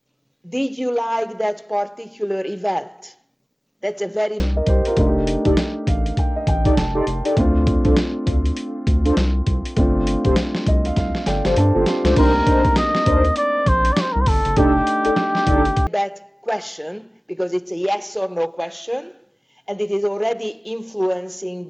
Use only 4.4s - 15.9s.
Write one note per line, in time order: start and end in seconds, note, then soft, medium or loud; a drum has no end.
4.40 4.61 C2 medium
4.40 4.92 A#3 medium
4.40 4.93 D4 medium
4.40 4.93 D#4 medium
4.40 4.69 G4 medium
4.56 4.67 A#4 soft
4.56 4.67 D#5 medium
4.66 4.82 C2 medium
4.66 4.85 G4 medium
4.66 4.85 C5 medium
4.66 kick medium
4.66 closed hi-hat medium
4.85 4.98 F4 medium
4.85 5.14 A#4 medium
4.85 closed hi-hat medium
4.96 5.37 F1 loud
4.96 7.33 A3 medium
4.96 7.33 D4 medium
4.96 7.34 D#4 medium
4.96 5.06 F4 medium
4.96 kick loud
4.96 closed hi-hat medium
5.06 7.38 G4 medium
5.27 closed hi-hat medium
5.45 5.55 F1 medium
5.45 5.55 D#4 medium
5.45 5.55 G4 medium
5.45 5.55 A4 medium
5.45 5.55 D5 medium
5.45 kick medium
5.45 closed hi-hat soft
5.57 snare loud
5.57 closed hi-hat medium
5.87 6.12 A1 medium
5.87 6.15 F5 medium
5.87 kick medium
5.87 closed hi-hat medium
6.06 closed hi-hat soft
6.17 6.35 G5 medium
6.17 kick medium
6.17 closed hi-hat medium
6.36 6.47 D#5 medium
6.47 6.72 A1 medium
6.47 6.76 G5 medium
6.47 kick medium
6.47 closed hi-hat medium
6.65 6.75 D#4 medium
6.65 6.75 G4 medium
6.65 6.75 A4 medium
6.65 6.75 D5 medium
6.65 kick medium
6.65 closed hi-hat medium
6.77 7.01 F1 loud
6.77 6.95 A5 medium
6.77 snare loud
6.77 closed hi-hat medium
6.94 7.05 D#4 medium
6.94 7.05 G4 medium
6.94 7.05 A4 medium
6.94 7.05 D5 medium
6.94 7.35 C6 medium
7.07 7.22 F1 medium
7.07 closed hi-hat medium
7.25 7.35 D#4 medium
7.25 7.35 G4 medium
7.25 7.35 A4 medium
7.25 7.35 D5 medium
7.25 closed hi-hat medium
7.37 7.77 D2 loud
7.37 9.73 A3 medium
7.37 9.73 C4 medium
7.37 9.74 D4 medium
7.37 9.74 F4 medium
7.37 kick loud
7.37 closed hi-hat medium
7.67 kick loud
7.67 closed hi-hat medium
7.85 7.95 C2 medium
7.85 7.95 D4 medium
7.85 7.95 F4 medium
7.85 7.95 A4 medium
7.85 7.95 C5 medium
7.85 kick medium
7.85 closed hi-hat soft
7.97 snare loud
7.97 closed hi-hat medium
8.27 8.51 D2 medium
8.27 kick medium
8.27 closed hi-hat medium
8.45 closed hi-hat medium
8.57 closed hi-hat medium
8.87 9.11 D2 medium
8.87 kick medium
8.87 closed hi-hat medium
9.05 9.15 D4 medium
9.05 9.15 F4 medium
9.05 9.15 A4 medium
9.05 9.15 C5 medium
9.05 closed hi-hat medium
9.17 9.42 C2 loud
9.17 snare loud
9.17 closed hi-hat medium
9.47 9.62 C2 medium
9.47 kick medium
9.47 closed hi-hat medium
9.65 closed hi-hat medium
9.76 10.17 G1 loud
9.76 11.24 A3 medium
9.76 11.24 C4 medium
9.76 11.25 D4 medium
9.76 11.25 F4 medium
9.76 kick loud
9.76 closed hi-hat medium
10.07 closed hi-hat medium
10.25 10.35 F1 medium
10.25 10.35 F4 medium
10.25 10.35 G4 medium
10.25 10.35 A4 medium
10.25 10.35 C5 medium
10.25 kick medium
10.25 closed hi-hat soft
10.36 snare loud
10.36 closed hi-hat medium
10.55 snare medium
10.67 10.91 C2 medium
10.67 10.85 D#5 medium
10.67 kick medium
10.67 closed hi-hat medium
10.85 10.96 F5 medium
10.85 closed hi-hat soft
10.97 11.12 C2 loud
10.97 11.25 F5 medium
10.97 kick medium
10.97 snare soft
10.97 closed hi-hat medium
11.15 snare soft
11.26 11.42 G1 medium
11.26 11.45 A4 medium
11.26 11.44 D5 medium
11.26 11.55 G5 medium
11.26 snare medium
11.26 closed hi-hat medium
11.44 11.55 G1 medium
11.44 11.55 F4 medium
11.44 11.55 G4 medium
11.44 11.57 G4 medium
11.44 11.55 A4 medium
11.44 11.55 C5 medium
11.44 11.57 C5 medium
11.44 snare medium
11.44 closed hi-hat medium
11.56 11.72 G2 loud
11.56 11.75 D4 medium
11.56 11.75 A4 medium
11.56 11.85 A5 medium
11.56 closed hi-hat medium
11.74 11.85 G1 loud
11.74 11.87 D4 medium
11.74 11.84 F4 medium
11.74 11.85 G4 medium
11.74 11.87 G4 medium
11.74 11.85 A4 medium
11.74 11.85 C5 medium
11.86 12.05 C4 medium
11.86 12.05 F4 medium
11.86 12.15 C6 medium
11.86 snare medium
11.86 closed hi-hat medium
12.04 12.14 C#2 medium
12.04 12.34 A3 medium
12.04 12.34 D4 medium
12.04 12.15 F4 medium
12.04 12.15 G4 medium
12.04 12.15 A4 medium
12.04 12.15 C5 medium
12.04 snare medium
12.04 closed hi-hat medium
12.16 12.41 C2 loud
12.16 14.53 A#3 medium
12.16 14.53 C4 medium
12.16 12.32 D4 medium
12.16 12.32 D#4 medium
12.16 14.53 D#4 medium
12.16 14.54 G4 medium
12.16 12.32 A#4 medium
12.16 12.74 A#4 loud
12.16 12.32 C5 loud
12.16 kick loud
12.16 closed hi-hat medium
12.16 crash loud
12.46 12.62 D4 medium
12.46 12.62 D#4 medium
12.46 12.62 A#4 medium
12.46 12.62 C5 medium
12.46 kick loud
12.46 closed hi-hat medium
12.65 12.70 D#2 soft
12.65 kick medium
12.65 closed hi-hat medium
12.76 13.33 D#5 loud
12.76 snare loud
12.76 closed hi-hat medium
12.95 snare medium
13.06 13.31 D#2 medium
13.06 13.22 D4 medium
13.06 13.22 D#4 medium
13.06 13.22 A#4 medium
13.06 13.22 C5 medium
13.06 kick loud
13.06 closed hi-hat medium
13.25 closed hi-hat soft
13.36 13.70 D5 loud
13.36 closed hi-hat medium
13.66 13.91 A#1 loud
13.66 13.94 C5 loud
13.66 kick medium
13.66 closed hi-hat medium
13.85 closed hi-hat medium
13.93 14.02 D5 medium
13.93 snare loud
13.93 closed hi-hat medium
14.01 14.14 C5 medium
14.12 14.25 C2 loud
14.12 14.23 A#4 medium
14.21 14.30 C5 medium
14.26 14.42 G1 medium
14.26 14.60 A4 medium
14.26 kick medium
14.26 open hi-hat medium
14.45 14.55 F#1 medium
14.45 closed hi-hat medium
14.56 14.81 F1 loud
14.56 15.87 A3 medium
14.56 14.72 D4 medium
14.56 15.87 D4 medium
14.56 14.72 D#4 medium
14.56 15.87 D#4 medium
14.56 14.72 G4 medium
14.56 15.87 G4 loud
14.56 15.87 G4 medium
14.56 14.72 A4 loud
14.56 kick loud
14.56 closed hi-hat medium
14.87 closed hi-hat medium
15.04 15.10 G1 soft
15.04 15.15 D4 medium
15.04 15.15 D#4 medium
15.04 15.15 G4 medium
15.04 15.15 A4 medium
15.04 closed hi-hat soft
15.16 snare loud
15.16 closed hi-hat medium
15.35 snare medium
15.46 15.72 G1 medium
15.46 15.62 D4 medium
15.46 15.62 D#4 medium
15.46 15.62 G4 medium
15.46 15.62 A4 medium
15.46 kick medium
15.46 closed hi-hat medium
15.65 closed hi-hat medium
15.77 kick medium
15.77 closed hi-hat medium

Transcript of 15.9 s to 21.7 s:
bad question because it's a yes or no question and it is already influencing